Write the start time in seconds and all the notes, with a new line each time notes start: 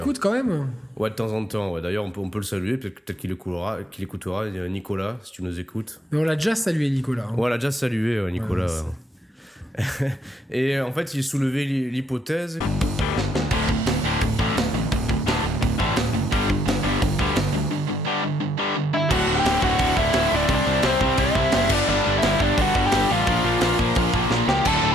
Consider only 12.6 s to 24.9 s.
12.65 G1 G2 D3
12.81 G1 G2 D3, kick, open hi-hat
12.99 D2 G2 D3 G3, kick
13.16 G1 G2 D3, snare
13.34 D2 G2 D3, snare
13.51 D1 D2 A2 D3, kick, open hi-hat, crash
13.69 D2 A2, kick
13.86 D1 D2 A2, snare, open hi-hat
14.03 D1 D2 A2 D3
14.21 D1 D2 A2, kick, open hi-hat
14.39 A1 D2 A2 D3, kick
14.55 D1 D2 A2, snare, open hi-hat
14.73 A1 D2 A2
14.92 D1 D2 A2, kick, open hi-hat
15.09 D2 A2, kick
15.26 D1 D2 A2 D3, snare, open hi-hat
15.43 D1 D2 A2
15.61 D1 D2 A2, kick, open hi-hat
15.78 A1 D2 A2 D3, kick
15.96 D1 D2 A2, snare, open hi-hat
16.13 F#1 D2 A2
16.32 G1 G2 D3 G3, kick, open hi-hat
16.49 G2 D3, kick
16.66 G1 G2 D3, snare, open hi-hat
16.83 G1 G2 D3 G3
17.02 G1 G2 D3, kick, open hi-hat
17.19 D2 G2 D3 G3, kick
17.35 G1 G2 D3, snare, open hi-hat
17.53 D2 G2 D3
17.71 G2 D3
17.89 G2 D3
18.07 G2 D3 G3
18.24 G2 D3
18.41 G2 D3
18.59 G2 D3 G3
18.76 G2 D3
18.94 G2 D3 E4 E5
19.09 D1 D2 A2 D3 F#4 F#5, kick, crash
19.28 D1 D2 A2 D3
19.37 G4 G5
19.45 D1 D2 A2 D3, snare, open hi-hat
19.62 D1 D2 A2 D3 F#4 F#5, kick
19.79 D1 D2 A2 D3, kick, open hi-hat
19.96 D1 D2 A2 D3 E4 E5, kick
20.13 D1 D2 A2 D3, snare, open hi-hat
20.32 D1 D2 A2 D3 D4 D5
20.49 C2 C3 G3 C4, kick, open hi-hat
20.53 D4 D5
20.66 C2 C3 G3 C4
20.82 C2 C3 G3 C4 C5, snare, open hi-hat
21.01 C2 C3 G3 C4, kick
21.17 C2 C3 G3 C4 E4 E5, kick, open hi-hat
21.35 C2 C3 G3 C4, kick
21.52 F#1 C3 G3 C4, snare, open hi-hat
21.69 G1 G2 D3 G3 D4 D5, kick, crash
21.87 G1 G2 D3 G3 D4 D5
22.06 G1 G2 D3 G3
22.17 E4 E5
22.22 G1 G2 D3 G3, snare, open hi-hat
22.40 G1 G2 D3 G3 D4 D5, kick
22.58 G1 G2 D3 G3 F#4 F#5, kick, open hi-hat
22.75 G1 G2 D3 G3, kick
22.87 G4 G5
22.92 G1 G2 D3 G3, snare, open hi-hat
23.11 A1 G2 D3 G3 F4 F5
23.27 A#1 A#2 F3 A#3, kick, open hi-hat
23.44 A#1 A#2 F3 A#3
23.61 A#1 A#2 F3 A#3, snare, open hi-hat
23.79 A#1 A#2 F3 A#3, kick
23.95 A#1 A#2 F3 A#3, kick, open hi-hat
24.14 A#1 A#2 F3 A#3, kick
24.30 A#1 A#2 F3 A#3, snare
24.48 C#2 A#2 F3 A#3 G4 G5, snare
24.65 D1 D2 A2 D3 A3 A4 A5, kick, splash, crash
24.69 F#4
24.81 D1 D2 A2 D3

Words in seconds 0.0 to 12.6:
écoute quand même. Ouais, de temps en temps. Ouais. D'ailleurs, on peut, on peut le saluer. Peut-être peut qu'il écoutera, qu'il écoutera. Il a Nicolas, si tu nous écoutes. Mais on l'a déjà salué, Nicolas. hein. Ouais, on l'a déjà salué, euh, Nicolas. Ouais, Et euh, en fait, il soulevait l'hy- l'hypothèse.